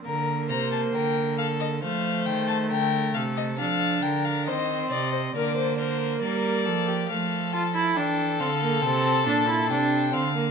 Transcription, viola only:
\new Staff \with { instrumentName = "Viola" } { \time 4/4 \key f \mixolydian \tempo 4 = 68 bes2 a2 | d'4 c'4 bes2 | a8 f'16 e'16 d'8 c'16 bes16 c'8 d'16 e'16 d'8 c'16 bes16 | }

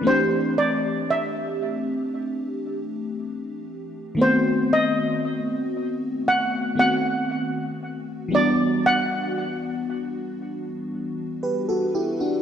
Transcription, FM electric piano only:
\new Staff \with { instrumentName = "FM electric piano" } { \time 4/4 \key e \minor \tempo 4 = 58 <e a c' d' g'>1 | <dis a b c' fis'>2~ <dis a b c' fis'>8 <dis a b c' fis'>4. | <e g b d' fis'>2. <g' b'>16 <fis' a'>16 <e' g'>16 <d' fis'>16 | }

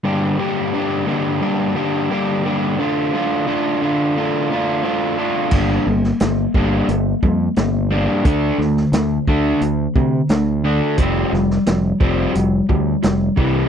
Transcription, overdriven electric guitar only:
\new Staff \with { instrumentName = "Overdriven electric guitar" } { \time 4/4 \key g \minor \tempo 4 = 88 <g, d g bes d' g'>8 <g, d g bes d' g'>8 <g, d g bes d' g'>8 <g, d g bes d' g'>8 <g, d g bes d' g'>8 <g, d g bes d' g'>8 <g, d g bes d' g'>8 <g, d g bes d' g'>8 | <d a d' f'>8 <d a d' f'>8 <d a d' f'>8 <d a d' f'>8 <d a d' f'>8 <d a d' f'>8 <d a d' f'>8 <d a d' f'>8 | <g bes d'>8 <g bes>8 <g bes>8 <g bes d'>8 <g bes>8 <g bes>8 <g bes>8 <g bes d'>8 | <d a d'>8 <d a>8 <d a>8 <d a d'>8 <d a>8 <d a>8 <d a>8 <d a d'>8 |
<f g c'>8 <f g>8 <f g>8 <f g c'>8 <f g>8 <f g>8 <f g>8 <c e g>8 | }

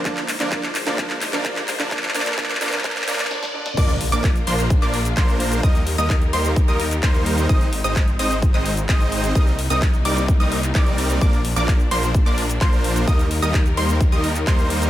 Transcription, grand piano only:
\new Staff \with { instrumentName = "Grand piano" } { \clef bass \time 4/4 \key ees \major \tempo 4 = 129 <d f bes d'>16 r8 <d f bes d'>16 <d f bes d'>16 r8 <d f bes d'>16 <d f bes d'>16 r8 <d f bes d'>16 <d f bes d'>16 r8 <d f bes d'>16 | <d f bes d'>16 r16 <d f bes d'>16 r16 <d f bes d'>16 r16 <d f bes d'>16 r16 <d f bes d'>16 r16 <d f bes d'>16 r16 <d f bes d'>16 r16 <d f bes d'>16 r16 | r1 | r1 |
r1 | r1 | r1 | r1 | }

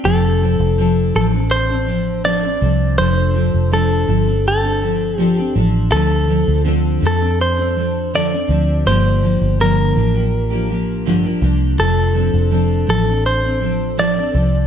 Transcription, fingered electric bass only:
\new Staff \with { instrumentName = "Fingered electric bass" } { \clef bass \time 4/4 \key f \major \tempo 4 = 82 f,,8. f,,8. a,,2 c,8 | f,,8. f,,8. g,,2 a,,8 | d,8. d,8. f,2 d,8 | g,,8. g,,8. a,,2 c,8 |
f,,8. f,,8. a,,2 c,8 | }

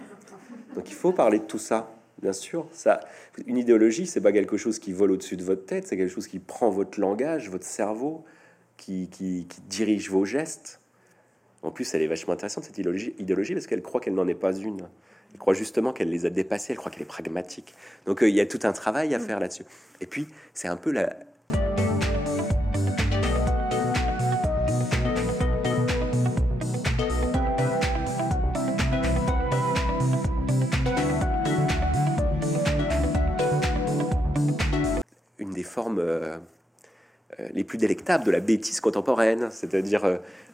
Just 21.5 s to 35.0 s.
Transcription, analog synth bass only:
\new Staff \with { instrumentName = "Analog synth bass" } { \clef bass \time 4/4 \key b \phrygian \tempo 4 = 124 g,,8 g,16 g,16 g,,8 g,8 g,,16 g,,16 g,8 g,8 b,,8~ | b,,8 b,16 b,16 b,,8 b,8 b,,16 b,,16 b,8 b,8 bes,,8 | b,,8 b,16 b,16 b,,8 b,8 b,,16 b,,16 b,8 b,8 b,,8 | c,8 c16 c16 c,8 c8 c,16 c,16 c8 c8 b,,8 |
c,8 c16 c16 c,8 c8 c,16 c,16 c8 c8 d,8~ | d,8 d16 d16 d,8 d8 d,16 d,16 d8 d8 cis,8 | d,8 d16 d16 d,8 d8 d,16 d,16 d8 d8 fis,,8 | }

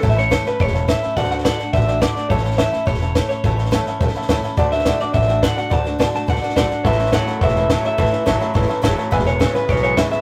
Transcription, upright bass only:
\new Staff \with { instrumentName = "Upright bass" } { \clef bass \time 4/4 \key a \major \tempo 4 = 211 a,,4. r8 e,,4. r8 | d,4. r8 a,,4. r8 | a,,4. r8 e,,4. r8 | a,,4. r8 b,,8 r8 cis,8 r8 |
d,4. r8 a,,4. r8 | d,4. r8 cis,8 r8 b,,8 r8 | a,,4. r8 e,,4. r8 | a,,8 r8 a,,8 r8 g,,8 r8 fis,,8 r8 |
e,,4. r8 b,,4. r8 | }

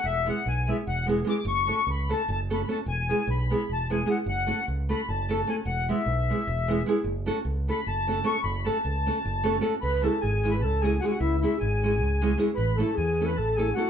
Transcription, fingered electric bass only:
\new Staff \with { instrumentName = "Fingered electric bass" } { \clef bass \time 7/8 \key fis \minor \tempo 4 = 151 e,,4 b,,4 e,,4. | fis,,4 cis,4 fis,,4. | e,,4 b,,4 e,,4. | fis,,4 cis,4 fis,,4. |
e,,4 b,,4 e,,4. | fis,,4 cis,4 fis,,4. | fis,,4 cis,4 fis,,4. | \key cis \minor cis,4 gis,,4 cis,4. |
cis,4 gis,,4 cis,4. | a,,4 e,4 a,,4. | }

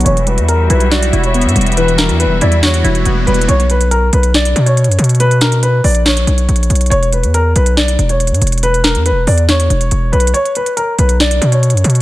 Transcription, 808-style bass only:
\new Staff \with { instrumentName = "808-style bass" } { \clef bass \time 4/4 \key b \minor \tempo 4 = 140 e,,8. e,8. b,,4 e,,8. g,16 e,,8~ | e,,8. e,16. e,,16. e,4 e,,8 e,,8 e,,8 | b,,4. b,,4 b,8. fis,16 b,8~ | b,4. ais,,4 b,,8 ais,,8 b,,8 |
e,,8. e,8. b,,4 e,,8. g,16 e,,8~ | e,,8. e,16. e,,16. e,4 e,,8 e,,8 b,,8 | r4. b,,4 b,8. fis,16 b,8 | }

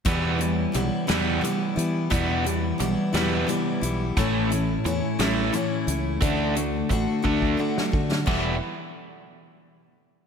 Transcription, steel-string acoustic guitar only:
\new Staff \with { instrumentName = "Steel-string acoustic guitar" } { \time 6/8 \key e \dorian \tempo 4. = 58 <e, b, e g b e'>8 <e g b e'>8 <e g b e'>8 <e, b, e g b e'>8 <e g b e'>8 <e g b e'>8 | <e, b, e g b e'>8 <e g b e'>8 <e g b e'>8 <e, b, e g b e'>8 <e g b e'>8 <e g b e'>8 | <a, e a cis' e'>8 <a cis' e'>8 <e a cis' e'>8 <a, e a cis' e'>8 <e a cis' e'>8 <a cis' e'>8 | <d a d' fis'>8 <a d' fis'>8 <d a d' fis'>8 <d a d' fis'>8 <d a d' fis'>8 <a d' fis'>8 |
<e, b, e g b g'>8 r2 r8 | }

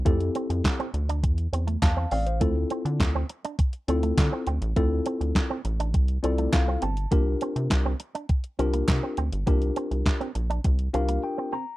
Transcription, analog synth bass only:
\new Staff \with { instrumentName = "Analog synth bass" } { \clef bass \time 4/4 \key d \minor \tempo 4 = 102 f,8 r16 f,16 r8 d,8 e,8 e,8 e,8 a,,8 | d,8 r16 d16 d,8 r4 d,8 d16 r16 d,16 a,,16 | d,8 r16 d,16 r8 a,,8 c,8 c,8 c,8 g,,8 | c,8 r16 c16 c,8 r4 c,8 c16 r16 d,16 g,,16 |
c,8 r16 c,16 r8 bes,,8 c,8 c,8 r4 | }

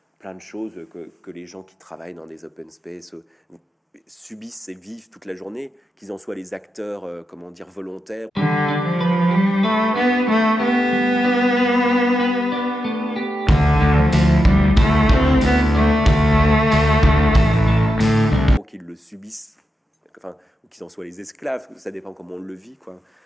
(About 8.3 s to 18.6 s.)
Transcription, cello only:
\new Staff \with { instrumentName = "Cello" } { \time 4/4 \key g \mixolydian \tempo 4 = 93 d8. f8. g8 a8 b8 a8 b8~ | b2.~ b8 r8 | d8. f8. g8 a8 c'8 b8 a8~ | a2.~ a8 r8 | }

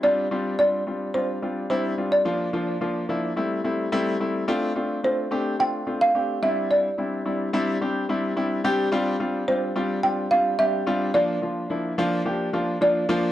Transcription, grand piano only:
\new Staff \with { instrumentName = "Grand piano" } { \time 4/4 \key d \minor \tempo 4 = 108 <g c' d' f'>8 <g c' d' f'>8 <g c' d' f'>8 <g c' d' f'>8 <g c' d' f'>8 <g c' d' f'>8 <g c' d' e'>8 <g c' d' f'>8 | <f bes d' f'>8 <f bes d' f'>8 <f bes d' f'>8 <f bes d' e'>8 <g a c' e'>8 <g a c' e'>8 <g a c' e'>8 <g a c' e'>8 | <a c' d' f'>8 <a c' d' f'>8 <a c' d' f'>8 <a c' d' g'>8 <a c' d' f'>8 <a c' d' f'>8 <a c' d' g'>8 <g c' d' e'>8~ | <g c' d' e'>8 <g c' d' e'>8 <g c' d' e'>8 <g c' d' e'>8 <g c' d' g'>8 <g c' d' e'>8 <g c' d' e'>8 <g c' d' g'>8 |
<g c' d' f'>8 <g c' d' f'>8 <g c' d' f'>8 <g c' d' f'>8 <g c' d' f'>8 <g c' d' f'>8 <g c' d' g'>8 <g c' d' f'>8 | <f bes d' f'>8 <f bes d' f'>8 <f bes d' e'>8 <f bes d' f'>8 <f bes d' g'>8 <f bes d' f'>8 <f bes d' f'>8 <f bes d' f'>8 | }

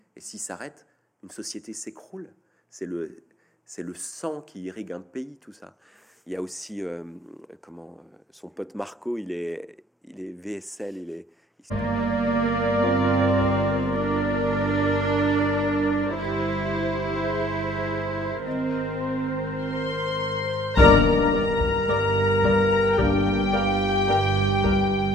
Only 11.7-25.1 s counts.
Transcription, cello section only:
\new Staff \with { instrumentName = "Cello section" } { \time 4/4 \key g \phrygian \tempo 4 = 54 bes4 c'4 d'2 | e'2 c'4 r4 | g,4 g,4 g,4 g,4 | }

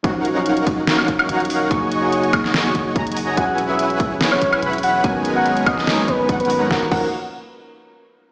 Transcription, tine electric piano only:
\new Staff \with { instrumentName = "Tine electric piano" } { \time 4/4 \key ees \phrygian \tempo 4 = 144 <f des' ees' ges'>8. <ges des' ees' ges'>2.~ <ges des' ees' ges'>16 | <ges bes ees' aes'>8. <ges bes ees' aes'>2.~ <ges bes ees' aes'>16 | <fis cis' e' gis'>8. <fis cis' e' gis'>2.~ <fis cis' e' gis'>16 | <ges ces' des' bes'>8. <ges ces' des' bes''>2.~ <ges ces' des' bes''>16 |
<f des' ees' ges'>16 r16 <f des' ees' ges'>8 r2. | }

